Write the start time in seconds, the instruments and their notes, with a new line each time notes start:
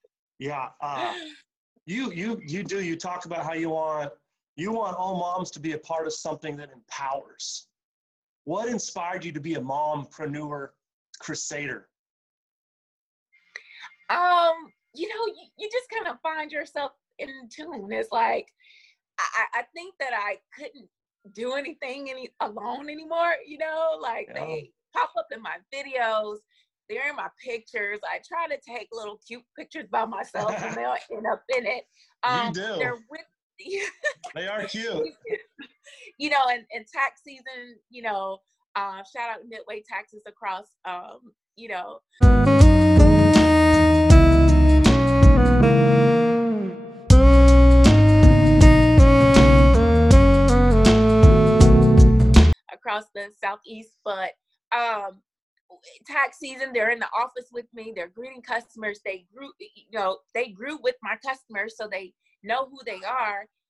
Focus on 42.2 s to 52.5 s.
Already playing: upright bass G#2, tine electric piano D#3 G#3 F#4 A#4, tenor saxophone B3
42.22 kick, low conga, maracas, shaker
42.45 tenor saxophone C#4, maracas
42.59 upright bass F#2, tenor saxophone D#4, kick, closed hi-hat, maracas
42.81 maracas
42.96 tine electric piano D#3 G#3 A#3 G#4, tenor saxophone D#4, kick, low conga, maracas, shaker
43.19 high conga, maracas
43.34 upright bass E2, snare, closed hi-hat, maracas
43.57 maracas
43.73 low conga, maracas, shaker
43.94 maracas
44.09 upright bass C#2, tine electric piano C#3 E3 B3 D#5, tenor saxophone E4, kick, closed hi-hat, maracas
44.32 high conga, maracas
44.48 tenor saxophone D#4, high conga, maracas, shaker
44.69 maracas
44.80 tenor saxophone D#4
44.84 upright bass B1, tenor saxophone C#4, snare, closed hi-hat, maracas
45.07 maracas
45.22 tine electric piano E3 G#3 A#3 D#4, kick, high conga, low conga, maracas, shaker
45.37 tenor saxophone B3
45.45 maracas
45.59 tine electric piano C#3 G#3 A#3 E4, tenor saxophone A#3
47.10 upright bass B1, tenor saxophone C#4, kick, closed hi-hat, maracas
47.33 maracas
47.48 closed hi-hat, shaker, maracas
47.71 maracas
47.84 upright bass G#1, tenor saxophone D#4, snare, closed hi-hat, maracas
48.08 maracas
48.22 tine electric piano C#3 A#3 B3 C#4, kick, low conga, shaker, maracas
48.31 tine electric piano D#4
48.46 maracas
48.60 upright bass A#1, tenor saxophone D#4, kick, closed hi-hat, maracas
48.82 maracas
48.98 tenor saxophone C#4, kick, maracas, shaker
49.20 high conga, maracas
49.34 upright bass B1, tine electric piano C#3 A#3 B3 D#4, snare, closed hi-hat, maracas
49.58 maracas
49.73 upright bass D#2, tenor saxophone A#3, low conga, maracas, shaker
49.95 maracas
50.11 upright bass F#1, tenor saxophone C#4, kick, closed hi-hat, maracas
50.34 maracas
50.48 tenor saxophone B3, closed hi-hat, shaker, maracas
50.71 tenor saxophone A3, maracas
50.85 upright bass A1, snare, closed hi-hat, maracas
51.09 maracas
51.22 tine electric piano D#3 A3 B3 E4, kick, low conga, shaker, maracas
51.30 tine electric piano F#4
51.46 maracas
51.59 upright bass B1, tine electric piano D#3 A3 B3 F#4, kick, closed hi-hat, maracas
51.82 maracas
51.98 kick, maracas, shaker
52.20 high conga, maracas
52.34 upright bass D#2, snare, closed hi-hat, maracas